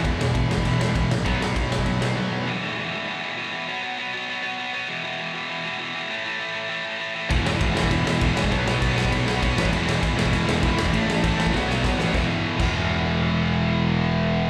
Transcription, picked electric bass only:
\new Staff \with { instrumentName = "Picked electric bass" } { \clef bass \time 4/4 \key b \mixolydian \tempo 4 = 199 e,,8 e,,8 e,,8 e,,8 e,,8 e,,8 e,,8 ais,,8 | b,,8 b,,8 b,,8 b,,8 b,,8 b,,8 r4 | r1 | r1 |
r1 | r1 | e,,4 gis,,8 e,,8 e,,8 e,,8 e,,8 e,,8 | b,,8 b,,8 b,,8 b,,8 b,,8 b,,8 b,,8 a,,8 |
e,,4 gis,,8 e,,8 e,,8 e,,8 e,,8 e,,8 | a,,8 a,,8 a,,8 a,,8 b,,8 b,,8 b,,8 a,,8 | e,,8 r4 e,,2~ e,,8~ | e,,1 | }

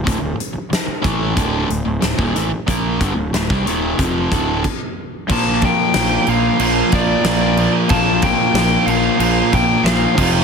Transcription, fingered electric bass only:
\new Staff \with { instrumentName = "Fingered electric bass" } { \clef bass \time 4/4 \key bes \lydian \tempo 4 = 92 d,,16 d,,16 r4 a,,8 d,,8 d,,16 d,,16 d,,16 ees,,16 a,,16 r16 | bes,,8 g,,16 d,,16 d,,16 c,16 ees,,8 f,,8 d,,8 r4 | bes,,4 bes,,8 bes,,8 bes,,8 bes,,8 bes,,4 | bes,,4 bes,,8 bes,,8 bes,,8 bes,,8 bes,,8 f,,8 | }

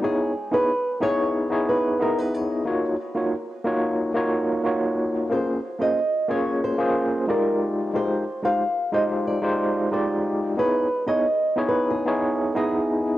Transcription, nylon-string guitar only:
\new Staff \with { instrumentName = "Nylon-string guitar" } { \time 4/4 \key des \major \tempo 4 = 91 aes'8. ces''8. des''4 ces''8 bes'16 ces''16 des''8~ | des''4. r2 r8 | c''8. ees''8. des''8 c''4 bes'8 r8 | c''8. f''8. ees''8 d''4 c''8 r8 |
ces''8. ees''16~ \tuplet 3/2 { ees''8. r16 ces''8 } aes'4 aes'4 | }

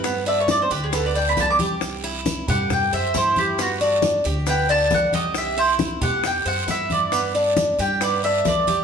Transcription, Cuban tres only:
\new Staff \with { instrumentName = "Cuban tres" } { \time 4/4 \key g \major \tempo 4 = 136 b8 d'4 g'8 b8 d'4 g'8~ | g'8 e'4 g'4 c''8 e'4 | b8 d'4 g'8 b8 d'4 g'8~ | g'8 e'4 g'4 c''8 e'4 |
b8 d'4 g'8 b8 d'4 g'8 | }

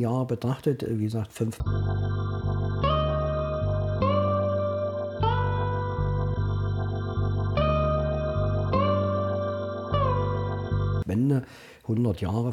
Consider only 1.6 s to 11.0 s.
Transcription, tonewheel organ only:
\new Staff \with { instrumentName = "Tonewheel organ" } { \time 12/8 \key g \dorian \tempo 4. = 51 <a b f' g'>1. | <a b f' g'>1. | }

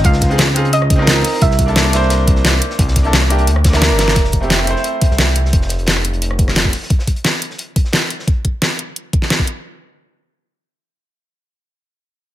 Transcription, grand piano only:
\new Staff \with { instrumentName = "Grand piano" } { \time 4/4 \key f \major \tempo 4 = 175 <c' ees' f' c''>8. <c' ees' f' aes'>16 r8 <c' ees' f' aes'>8 r8. <c' ees' f' bes'>4~ <c' ees' f' bes'>16 | r8. <bes d' e' a'>8. <bes d' e' c''>2~ <bes d' e' c''>8~ | <bes d' e' c''>8. <bes d' e' a'>16 r8 <bes d' e' g'>8 r8. <bes d' e' bes'>4~ <bes d' e' bes'>16 | r8. <a c' e' g'>8. <a c' e' c''>2~ <a c' e' c''>8~ |
<a c' e' c''>8 r2. r8 | r1 | r1 | r1 |
r1 | }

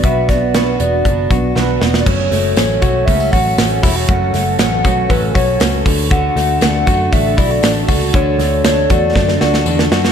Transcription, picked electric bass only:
\new Staff \with { instrumentName = "Picked electric bass" } { \clef bass \time 4/4 \key fis \phrygian \tempo 4 = 118 b,,4. e,,8 fis,,8 b,,8 b,,8 e,,8 | fis,,8 fis,,8 a,,8 b,,8 cis,8 a,,8 a,,8 e,,8 | fis,,8 fis,,8 a,,8 b,,8 a,,8 b,,8 cis,8 d,8~ | d,8 d,8 d,8 fis,8 a,,8 b,,8 a,,8 cis,8 |
d,8 d,8 d,8 e,8 fis,8 d,8 e,8 fis,8 | }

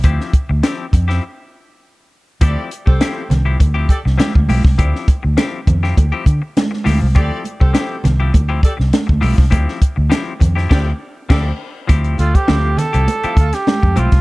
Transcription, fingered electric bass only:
\new Staff \with { instrumentName = "Fingered electric bass" } { \clef bass \time 4/4 \key d \minor \tempo 4 = 101 d,16 r8 d,16 r8 f,8 r2 | d,16 r8 c,16 r8 c,8 d,8 r16 c,16 r16 d,16 b,,16 c,16 | d,16 r8 d,16 r8 f,8 d,16 r16 d16 r8. d,16 c,16 | d,16 r8 c,16 r8 c,8 d,8 r16 c,16 r16 d,16 b,,16 c,16 |
d,16 r8 d,16 r8 f,8 d,8 r8 d,8 r8 | d,8 d,16 r16 d,8 r16 c,16 r8 d,16 r8 f,16 b,,16 c,16 | }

